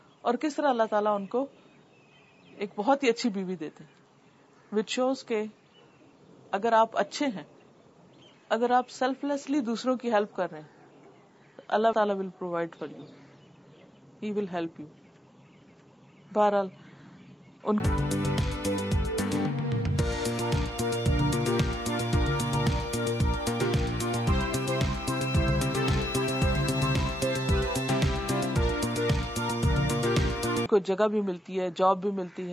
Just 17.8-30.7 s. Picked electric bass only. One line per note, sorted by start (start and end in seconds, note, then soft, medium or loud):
17.84 17.96 G1 loud
18.11 18.23 G2 loud
18.25 18.37 G2 medium
18.38 18.50 G1 loud
18.65 18.77 G2 loud
18.78 18.90 G2 medium
18.92 19.04 G1 medium
19.18 19.30 G2 medium
19.32 19.44 G2 loud
19.99 20.11 A#1 loud
20.26 20.37 A#2 loud
20.39 20.51 A#2 medium
20.52 20.64 A#1 loud
20.79 20.91 A#2 loud
20.93 21.04 A#2 medium
21.06 21.30 A#1 loud
21.33 21.45 A#2 medium
21.46 21.58 A#2 medium
21.59 21.71 A#1 medium
21.86 21.98 A#2 medium
22.00 22.12 A#2 medium
22.13 22.25 A#1 loud
22.40 22.52 A#2 loud
22.53 22.65 A#2 loud
22.67 22.78 A#1 loud
22.93 23.05 A#2 loud
23.07 23.19 A#2 medium
23.20 23.32 A#1 medium
23.47 23.59 A#2 loud
23.60 23.72 A#2 medium
23.74 23.98 A#1 loud
24.00 24.12 A#2 medium
24.14 24.26 A#2 loud
24.27 24.39 C2 loud
24.54 24.66 C3 loud
24.67 24.79 C3 medium
24.81 24.93 C2 loud
25.07 25.19 C3 loud
25.21 25.33 C3 medium
25.34 25.58 C2 loud
25.61 25.73 C3 medium
25.74 25.86 C3 medium
25.88 26.00 C2 medium
26.15 26.27 C3 medium
26.28 26.40 C3 loud
26.42 26.54 C2 loud
26.68 26.80 C3 loud
26.82 26.94 C3 medium
26.95 27.07 C2 loud
27.22 27.34 C3 loud
27.36 27.47 C3 medium
27.49 27.61 C2 loud
27.76 27.88 C3 loud
27.89 28.01 C3 loud
28.02 28.14 C2 medium
28.29 28.41 C3 loud
28.43 28.54 C3 medium
28.56 28.68 A#1 loud
28.83 28.95 A#2 loud
28.96 29.08 A#2 loud
29.10 29.21 A#1 loud
29.36 29.48 A#2 loud
29.50 29.62 A#2 medium
29.63 29.87 A#1 loud
29.90 30.02 A#2 medium
30.03 30.15 A#2 medium
30.17 30.29 A#1 medium
30.43 30.55 A#2 loud
30.57 30.66 A#2 loud